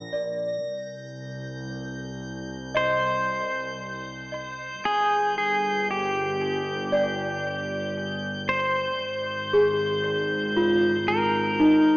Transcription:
0, 0, Header, 1, 5, 480
1, 0, Start_track
1, 0, Key_signature, -3, "minor"
1, 0, Tempo, 1047120
1, 303, Time_signature, 4, 2, 24, 8
1, 2701, Tempo, 1038062
1, 5510, End_track
2, 0, Start_track
2, 0, Title_t, "Synth texture"
2, 0, Program_c, 0, 99
2, 0, Note_on_c, 0, 94, 75
2, 306, Note_on_c, 0, 91, 78
2, 317, Note_off_c, 0, 94, 0
2, 5510, Note_off_c, 0, 91, 0
2, 5510, End_track
3, 0, Start_track
3, 0, Title_t, "Celesta"
3, 0, Program_c, 1, 8
3, 0, Control_c, 1, 64, 127
3, 58, Note_on_c, 1, 74, 41
3, 310, Control_c, 1, 64, 0
3, 401, Control_c, 1, 64, 127
3, 523, Note_off_c, 1, 74, 0
3, 1259, Note_on_c, 1, 75, 56
3, 2230, Control_c, 1, 64, 0
3, 2299, Control_c, 1, 64, 127
3, 2431, Note_off_c, 1, 75, 0
3, 3177, Note_on_c, 1, 74, 60
3, 4152, Control_c, 1, 64, 0
3, 4224, Control_c, 1, 64, 127
3, 4352, Note_off_c, 1, 74, 0
3, 4384, Note_on_c, 1, 68, 52
3, 4862, Note_on_c, 1, 65, 61
3, 5339, Note_on_c, 1, 63, 58
3, 5510, Note_off_c, 1, 63, 0
3, 5510, Note_off_c, 1, 65, 0
3, 5510, Note_off_c, 1, 68, 0
3, 5510, End_track
4, 0, Start_track
4, 0, Title_t, "Pedal steel guitar"
4, 0, Program_c, 2, 26
4, 1269, Note_on_c, 2, 72, 89
4, 2225, Note_on_c, 2, 68, 79
4, 2254, Note_off_c, 2, 72, 0
4, 2461, Note_off_c, 2, 68, 0
4, 2466, Note_on_c, 2, 68, 67
4, 2706, Note_off_c, 2, 68, 0
4, 2708, Note_on_c, 2, 67, 63
4, 3647, Note_off_c, 2, 67, 0
4, 3902, Note_on_c, 2, 72, 95
4, 5100, Note_on_c, 2, 70, 87
4, 5137, Note_off_c, 2, 72, 0
4, 5510, Note_off_c, 2, 70, 0
4, 5510, End_track
5, 0, Start_track
5, 0, Title_t, "Double bass section"
5, 0, Program_c, 3, 48
5, 0, Note_on_c, 3, 34, 73
5, 277, Note_off_c, 3, 34, 0
5, 302, Note_on_c, 3, 36, 67
5, 2198, Note_off_c, 3, 36, 0
5, 2220, Note_on_c, 3, 31, 75
5, 4120, Note_off_c, 3, 31, 0
5, 4141, Note_on_c, 3, 32, 82
5, 5510, Note_off_c, 3, 32, 0
5, 5510, End_track
0, 0, End_of_file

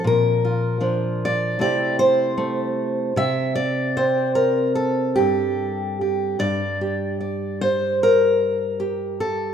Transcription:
0, 0, Header, 1, 2, 480
1, 0, Start_track
1, 0, Tempo, 784314
1, 24, Time_signature, 4, 2, 24, 8
1, 2424, Tempo, 815217
1, 3864, Tempo, 793651
1, 5753, End_track
2, 0, Start_track
2, 0, Title_t, "Steel-string acoustic guitar"
2, 0, Program_c, 0, 25
2, 0, Note_on_c, 0, 53, 65
2, 26, Note_on_c, 0, 46, 74
2, 44, Note_on_c, 0, 70, 94
2, 273, Note_on_c, 0, 65, 50
2, 486, Note_off_c, 0, 53, 0
2, 493, Note_on_c, 0, 53, 62
2, 497, Note_on_c, 0, 62, 48
2, 749, Note_off_c, 0, 70, 0
2, 765, Note_on_c, 0, 74, 95
2, 948, Note_off_c, 0, 62, 0
2, 952, Note_off_c, 0, 46, 0
2, 956, Note_off_c, 0, 65, 0
2, 973, Note_on_c, 0, 48, 71
2, 974, Note_off_c, 0, 53, 0
2, 976, Note_on_c, 0, 57, 49
2, 979, Note_off_c, 0, 74, 0
2, 984, Note_on_c, 0, 64, 47
2, 987, Note_on_c, 0, 67, 47
2, 987, Note_on_c, 0, 74, 105
2, 1216, Note_off_c, 0, 74, 0
2, 1218, Note_on_c, 0, 72, 111
2, 1446, Note_off_c, 0, 57, 0
2, 1453, Note_on_c, 0, 57, 67
2, 1908, Note_off_c, 0, 57, 0
2, 1915, Note_off_c, 0, 64, 0
2, 1928, Note_off_c, 0, 48, 0
2, 1936, Note_on_c, 0, 48, 78
2, 1939, Note_off_c, 0, 72, 0
2, 1942, Note_on_c, 0, 76, 108
2, 2173, Note_off_c, 0, 76, 0
2, 2175, Note_on_c, 0, 74, 101
2, 2426, Note_off_c, 0, 67, 0
2, 2427, Note_on_c, 0, 60, 60
2, 2429, Note_on_c, 0, 72, 88
2, 2652, Note_off_c, 0, 72, 0
2, 2654, Note_on_c, 0, 70, 84
2, 2889, Note_off_c, 0, 70, 0
2, 2891, Note_on_c, 0, 69, 89
2, 2898, Note_off_c, 0, 74, 0
2, 3127, Note_on_c, 0, 67, 78
2, 3140, Note_off_c, 0, 48, 0
2, 3145, Note_on_c, 0, 43, 57
2, 3625, Note_off_c, 0, 67, 0
2, 3632, Note_on_c, 0, 67, 41
2, 3839, Note_off_c, 0, 60, 0
2, 3848, Note_off_c, 0, 43, 0
2, 3855, Note_on_c, 0, 43, 66
2, 3856, Note_off_c, 0, 67, 0
2, 3858, Note_on_c, 0, 74, 105
2, 3861, Note_off_c, 0, 69, 0
2, 4110, Note_on_c, 0, 67, 47
2, 4340, Note_off_c, 0, 74, 0
2, 4347, Note_on_c, 0, 74, 43
2, 4594, Note_on_c, 0, 72, 98
2, 4832, Note_off_c, 0, 72, 0
2, 4847, Note_on_c, 0, 70, 92
2, 5308, Note_off_c, 0, 67, 0
2, 5310, Note_on_c, 0, 67, 50
2, 5553, Note_off_c, 0, 70, 0
2, 5556, Note_on_c, 0, 69, 77
2, 5753, Note_off_c, 0, 43, 0
2, 5753, Note_off_c, 0, 67, 0
2, 5753, Note_off_c, 0, 69, 0
2, 5753, Note_off_c, 0, 74, 0
2, 5753, End_track
0, 0, End_of_file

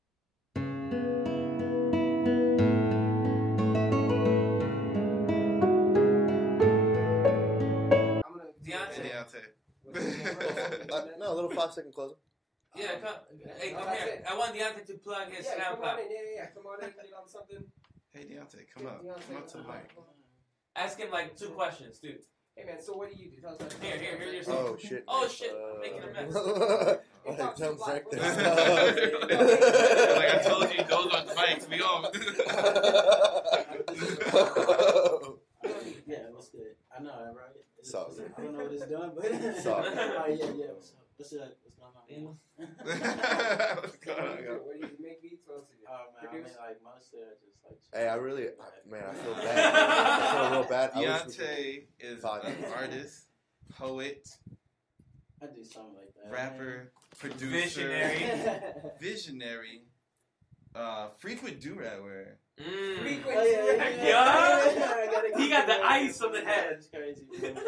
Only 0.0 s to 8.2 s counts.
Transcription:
0, 0, Header, 1, 3, 480
1, 0, Start_track
1, 0, Key_signature, 4, "minor"
1, 0, Tempo, 691244
1, 388, Time_signature, 3, 2, 24, 8
1, 866, Tempo, 665927
1, 2786, Tempo, 685714
1, 3746, Tempo, 657174
1, 5890, End_track
2, 0, Start_track
2, 0, Title_t, "Felt piano"
2, 0, Program_c, 0, 0
2, 3988, Note_on_c, 0, 66, 65
2, 4234, Note_on_c, 0, 68, 69
2, 4238, Note_off_c, 0, 66, 0
2, 4707, Note_on_c, 0, 69, 79
2, 4730, Note_off_c, 0, 68, 0
2, 5181, Note_on_c, 0, 73, 76
2, 5208, Note_off_c, 0, 69, 0
2, 5656, Note_off_c, 0, 73, 0
2, 5667, Note_on_c, 0, 73, 83
2, 5890, Note_off_c, 0, 73, 0
2, 5890, End_track
3, 0, Start_track
3, 0, Title_t, "Nylon-string guitar"
3, 0, Program_c, 1, 24
3, 386, Note_on_c, 1, 49, 60
3, 633, Note_on_c, 1, 59, 35
3, 872, Note_on_c, 1, 64, 51
3, 1106, Note_off_c, 1, 59, 0
3, 1115, Note_on_c, 1, 59, 44
3, 1349, Note_off_c, 1, 64, 0
3, 1357, Note_on_c, 1, 64, 49
3, 1584, Note_off_c, 1, 59, 0
3, 1592, Note_on_c, 1, 59, 51
3, 1799, Note_off_c, 1, 49, 0
3, 1818, Note_off_c, 1, 64, 0
3, 1823, Note_off_c, 1, 59, 0
3, 1830, Note_on_c, 1, 45, 67
3, 2066, Note_on_c, 1, 57, 46
3, 2308, Note_on_c, 1, 61, 54
3, 2540, Note_off_c, 1, 57, 0
3, 2548, Note_on_c, 1, 57, 44
3, 2551, Note_on_c, 1, 73, 56
3, 2660, Note_off_c, 1, 73, 0
3, 2668, Note_on_c, 1, 76, 63
3, 2780, Note_off_c, 1, 76, 0
3, 2782, Note_off_c, 1, 61, 0
3, 2790, Note_on_c, 1, 61, 55
3, 2792, Note_on_c, 1, 73, 64
3, 2899, Note_off_c, 1, 73, 0
3, 2914, Note_on_c, 1, 71, 51
3, 3016, Note_off_c, 1, 57, 0
3, 3025, Note_on_c, 1, 57, 54
3, 3242, Note_off_c, 1, 45, 0
3, 3248, Note_off_c, 1, 71, 0
3, 3256, Note_off_c, 1, 61, 0
3, 3261, Note_off_c, 1, 57, 0
3, 3271, Note_on_c, 1, 49, 55
3, 3511, Note_on_c, 1, 56, 40
3, 3748, Note_on_c, 1, 64, 51
3, 3982, Note_off_c, 1, 56, 0
3, 3991, Note_on_c, 1, 56, 40
3, 4226, Note_off_c, 1, 49, 0
3, 4234, Note_on_c, 1, 49, 49
3, 4467, Note_off_c, 1, 64, 0
3, 4476, Note_on_c, 1, 64, 47
3, 4693, Note_off_c, 1, 56, 0
3, 4701, Note_off_c, 1, 49, 0
3, 4709, Note_off_c, 1, 64, 0
3, 4721, Note_on_c, 1, 45, 65
3, 4959, Note_on_c, 1, 52, 39
3, 5201, Note_on_c, 1, 57, 54
3, 5440, Note_on_c, 1, 61, 49
3, 5672, Note_on_c, 1, 64, 51
3, 5882, Note_off_c, 1, 52, 0
3, 5890, Note_off_c, 1, 45, 0
3, 5890, Note_off_c, 1, 57, 0
3, 5890, Note_off_c, 1, 61, 0
3, 5890, Note_off_c, 1, 64, 0
3, 5890, End_track
0, 0, End_of_file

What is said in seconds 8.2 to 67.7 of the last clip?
I'm gonna Deontay. Deontay. With the camera. Uh, no, a little five second closer. Yeah, come. Hey, Oh, come here. it. I want Deontay to plug his yeah, come on SoundCloud. in. Yeah, yeah, yeah. Come on in. Get on something. Hey Deontay, come Yeah, up. Deontay, Come up to the mic. Ask him like two questions, dude. Hey man, so what do you do? Tell us about Here, here, here, here's- Oh shit. Oh, man. shit, I'm making a mess. Uh, It's I not don't too check black. this like I told you, those are the mics. We on. Yeah, what's good? I know, right? It's, it's- I don't know what it's doing, but Solid. oh yeah, yeah. What's up? What's up? What's going on? What's going what do on? What do you you make beats? What else do you do? Oh man, I mean, like mostly I just like. Hey, I really, I, man, I feel bad. I feel real bad. I wish we could- Deontay is an artist, poet, I do something like that. rapper, producer, Visionary. visionary, Uh, frequent do rag wear. Mm. Frequent- Oh, yeah, yeah, Yeah. yeah. He got the ice on the head. That's crazy.